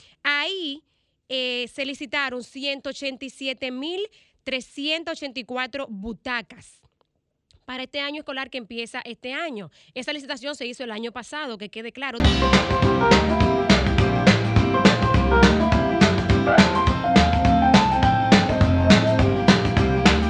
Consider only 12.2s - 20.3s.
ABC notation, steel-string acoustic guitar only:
X:1
M:4/4
L:1/8
Q:"Swing" 1/4=207
K:Cmix
V:1 name="Steel-string acoustic guitar"
[C,G,B,EG] [B,EG] [G,B,EG] [B,EG] [C,G,B,EG] [B,EG] [G,B,EG] [B,EG] | [C,G,B,EG] [B,EG] [G,B,EG] [B,EG] [C,G,B,EG] [B,EG] [G,B,EG] [B,EG] | [C,G,B,EG] [B,EG] [G,B,EG] [B,EG] [C,G,B,EG] [B,EG] [G,B,EG] [B,EG] | [C,G,B,EG] [B,EG] [G,B,EG] [B,EG] [C,G,B,EG] [B,EG] [G,B,EG] [B,EG] |
[F,C_EA] [CEA] [F,CEA] [CEA] [F,CEA] [CEA] [F,CEA] [CEA] | [F,C_EA] [CEA] [F,CEA] [CEA] [F,CEA] [CEA] [F,CEA] [CEA] | [C,G,B,EG] [B,EG] [G,B,EG] [B,EG] [C,G,B,EG] [B,EG] [G,B,EG] [B,EG] |]